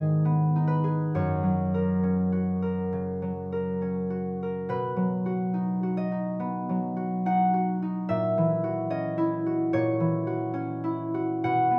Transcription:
harp
Already playing: G#2 D#3 B3 D#4 B4 D#5
0.00 G#4
0.25 B3
0.56 D#4
0.67 B4
0.84 G#4
1.15 F#2 C#5
1.43 F#3
1.74 A#4
2.03 C#4
2.32 F#4
2.62 A#4
2.93 C#3
3.22 F#3
3.52 A#4
3.82 C#4
4.10 F#4
4.43 A#4
4.69 B2 B4
4.96 F#3
5.26 F#4
5.54 D#4
5.83 F#4
5.97 D#5
6.12 D#4
6.40 B3
6.69 F#3
6.97 F#4
7.26 D#4 F#5
7.54 F#4
7.82 D#4
8.09 A#2 E5
8.38 E3
8.64 F#4
8.90 C#4 D#5
9.18 E4
9.46 F#4
9.73 A#2 C#5
10.00 E3
10.27 F#4
10.54 C#4
10.84 E4
11.14 F#4
11.44 B2 F#5
11.71 B3

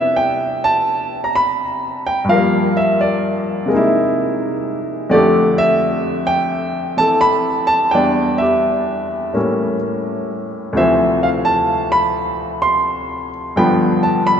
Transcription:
grand piano
Already playing: C3 B3 D4 E4 B4 E5
0.16 G5
0.64 A5
1.24 A#5
1.35 B5
2.07 G5
2.24 G2
2.29 F3 G3 A#4 F5
2.36 A#3
2.77 E5
3.01 D5
3.66 C3 G#3
3.71 A#3 D#4
3.77 E4
5.10 F2 D3 A3 A4 D5
5.14 G4
5.58 E5
6.27 G5
6.97 E3 C4 A4 A5
7.21 B5
7.67 A5
7.91 E2 E3 G3 D4 D5 G5
8.38 G4 E5
9.33 A2 G3 A#3 C#4
10.73 D2 C3 F3 C5
10.77 E3 E5
11.23 F5
11.45 A5
11.92 B5
12.62 C6
13.56 G2 D3 F3 B3 G5 B5
14.03 A5
14.27 B5

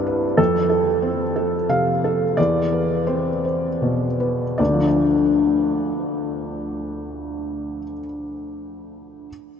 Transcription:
felt piano
Already playing: C2 G2 E4 B4 C5 D5
0.07 B4
0.37 F2 A4
0.70 A4
1.02 C4
1.36 A4
1.69 C3 F5
2.04 A4
2.37 E2 D5
2.72 B4
3.07 C4 C5
3.45 C5
3.82 B2
4.20 B4
4.58 D2 D5
4.66 D3
4.74 F3
4.81 D4
4.87 D5

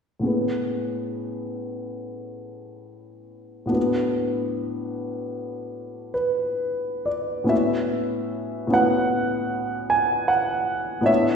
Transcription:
grand piano
0.20 A2 B3 C#4
0.25 G#4 B4
3.66 A2 B3 D4
3.71 F#4 B4
6.14 B4
7.06 D5
7.44 A2 B3 C#4 F#4
7.49 B4 E5
8.67 A2 B3 C#4
8.72 F#4 B4 F#5
9.90 G#5
10.28 F#5
11.01 A2 B3 D4 E4
11.06 C#5 E5

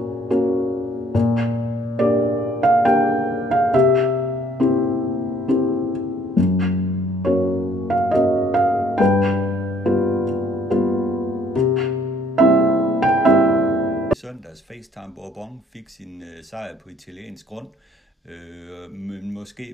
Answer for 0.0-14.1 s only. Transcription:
felt piano
Already playing: A#2 A#3 C#4 F#4 A#4 C#5
0.30 A#3 C#4 F#4
1.15 A#2
1.99 A#3 D4 G4 D5
2.63 F5
2.85 A#3 D4 G4 G5
3.51 F5
3.74 C3 G4 E5
4.60 C4 E4 G4
5.48 C4 E4 G4
6.37 F#2
7.25 A#3 C#4 F#4 C#5
7.90 F5
8.11 A#3 C#4 F#4 D#5
8.54 F5
8.98 G2 B4 G5
9.86 G3 B3 F4
10.70 G3 B3 F4
11.56 C3
12.38 G3 C4 E4 E5
13.02 G5
13.25 G3 C4 E4 E5

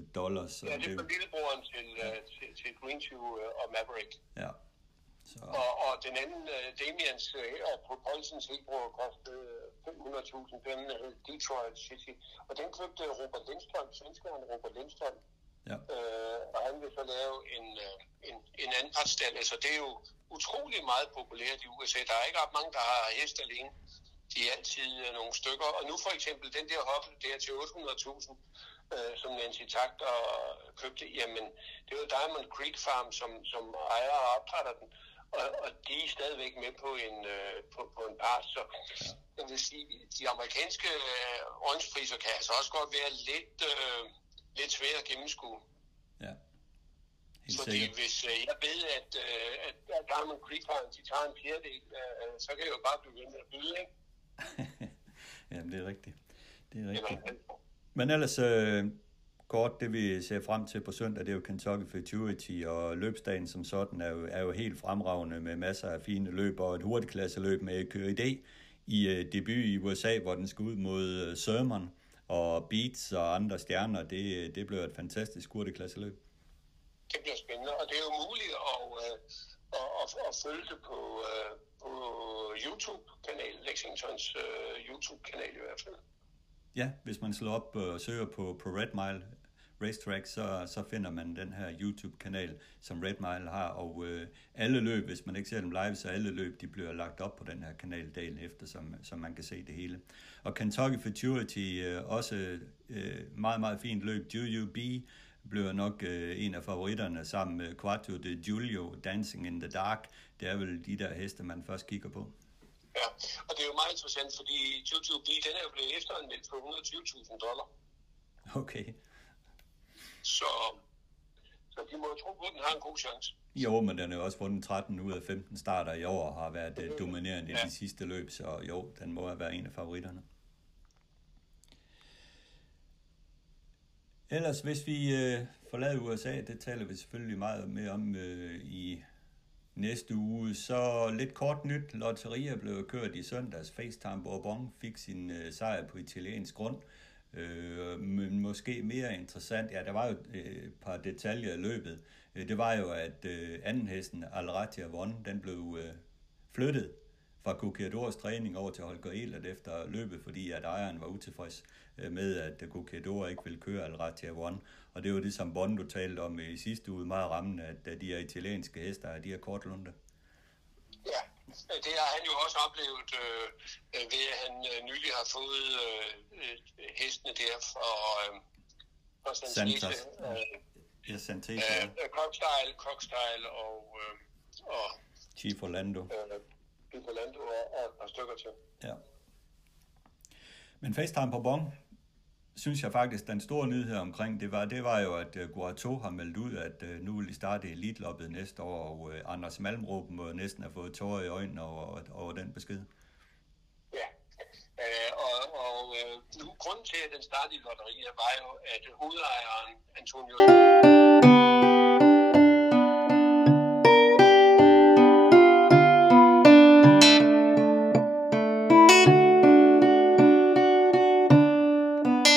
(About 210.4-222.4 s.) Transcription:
steel-string acoustic guitar
Already playing: G2 G4
210.48 F4
210.83 D4
211.22 D3 B3
211.62 G4
212.00 D4
212.34 G2 D4
212.71 B3
213.09 D4
213.46 D3
213.85 A#4
214.19 G4
214.58 G2 D4
214.97 B3
215.32 F4
215.70 D3 F4
216.10 B3
216.45 D4
216.83 D3 G3
217.01 A3
217.20 A3
217.57 A3
217.95 A3
218.32 A3
218.70 E4
218.89 F#4
219.06 D3 F#4
219.43 D4
219.82 F#4
220.18 A3 D4
220.56 F#4
220.93 F#4
221.30 D3 D4
222.05 B3
222.25 D4

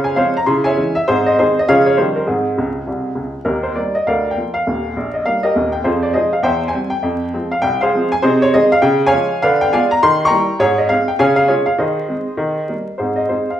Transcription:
upright piano
Already playing: C#3 F4 C5 C#5 F5
0.04 G#5
0.16 F3 G#3 C4 C5 C#5 F5
0.37 A#5
0.46 C#3 E4 C6
0.64 C#5 E5 G#5
0.77 E3 G#3 C#4
0.95 E5
1.08 G#2 C4 D#4 G#4 C5
1.26 D#5
1.39 D#3 G#3 C4 D#4 G#4 C5
1.59 D#5
1.69 C#3 F3 G#3 C#4 F4 G#4 C#5 F5
1.86 C#5
1.97 D#3 F3 G3 C#4 G4 C5
2.16 A#4
2.27 G#2 C4 D#4 G#4
2.58 C#2 C#3
2.87 C2 C3
3.15 C#2 C#3
3.45 D#2 D#4 G4 A#4
3.63 C5
3.75 G3 A#3 D#4 D5
3.95 D#5
4.07 D2 A#4 D5 F5
4.31 G5
4.36 F3 A#3 F4
4.54 F5
4.67 D#1 D#2
4.97 A#1
5.14 D#5
5.26 G3 A#3 D#4 F5
5.43 G4 A#4 D#5
5.55 D#1 D#2
5.72 G5
5.84 F2 F4 G#4 C5
6.03 D5
6.14 F3 G#3 D#4 G#4 C5 D#5
6.33 F5
6.43 E2 C5 E5 G5
6.68 G#5
6.73 G3 C4
6.90 G5
7.03 F2
7.33 F3 G#3 C4
7.51 F5
7.62 C2 G5
7.81 G#4 C5 F5
7.94 F3 G#3 C4
8.12 G#5
8.22 C3 D#4 G#4 C5
8.42 C#5
8.54 D#3 G#3 C4 G#4 C5 D#5
8.72 F5
8.82 C#3 G5
9.06 C#5 F5 G#5
9.13 F3 G#3 F4
9.42 D3 B4 D5 F5
9.61 G5
9.73 G#3 B3 F4 D5 F5 G#5
9.91 A#5
10.03 D#3 C6
10.25 G5 A#5 C#6
10.30 G3 A#3 E4
10.59 G#2 G#4 C#5
10.78 D#5
10.89 G#3 C4 D#4 F5
11.08 G5
11.19 C#3 C#5 F5 G#5
11.36 F5
11.48 G#3 C#4 F4 G#4 C#5
11.66 F5
11.78 D#3 G#4 C5 D#5
12.08 G#3 C4 D#4
12.37 D#3
12.68 G3 A#3 D#4
12.98 G#2 C4 D#4 G#4 C5
13.16 D#5
13.29 G#3 C4 D#4 G#4 C5
13.50 F5

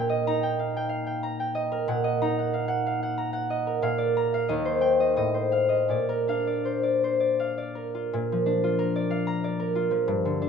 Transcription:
harp
Already playing: A#2 A#4 G5 A#5
0.09 D#5
0.27 D#4 A#5
0.43 G5
0.59 F5
0.77 G5
0.89 F5
1.06 G5
1.23 A#5
1.40 G5
1.55 D#5
1.72 A#4
1.88 A#2 F#5
2.04 D#5
2.22 D#4 A#5
2.39 F#5
2.54 F5
2.68 F#5
2.86 F5
3.03 F#5
3.18 A#5
3.33 F#5
3.50 D#5
3.67 A#4
3.82 A#2 F5
3.98 D5
4.17 A#5
4.34 F5
4.48 D#2 D#5
4.65 C5
4.81 G5
5.00 D#5
5.16 A2 D#5
5.34 C5
5.52 F5
5.69 D#5
5.89 A#2 D5
6.09 A#4
6.28 D4 F5
6.47 D5
6.65 C5
6.83 D5
7.04 C5
7.20 D5
7.40 F5
7.58 D5
7.75 A#4
7.95 F4
8.13 A#2
8.32 F3
8.46 D4
8.64 F4
8.79 A#4
8.96 D5
9.10 F5
9.27 A#5
9.44 D5
9.60 A#4
9.75 F4
9.91 F3
10.08 G2
10.25 D3
10.42 D4

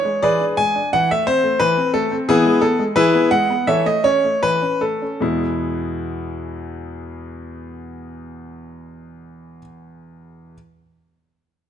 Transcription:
grand piano
Already playing: C#5
0.05 G#3
0.23 E3 G#4 B4 D5
0.41 D4
0.57 G#3 G#5
0.76 D4
0.93 E3 F#5
1.10 A3 E5
1.27 C4 C5
1.44 A3
1.60 E3 B4
1.77 C4
1.94 A3 A4
2.11 C4
2.29 E3 B3 E4 G#4
2.46 G#3
2.61 B3 A4
2.79 G#3
2.96 E3 E4 G#4 B4
3.14 B3
3.31 G#3 F#5
3.50 B3
3.67 E3 A4 C#5 E5
3.86 A3 D#5
4.04 C#4 C#5
4.25 A3
4.43 E3 B4
4.62 C#4
4.81 A3 A4
5.02 C#4
5.20 E2 B2 G#3 B3 E4

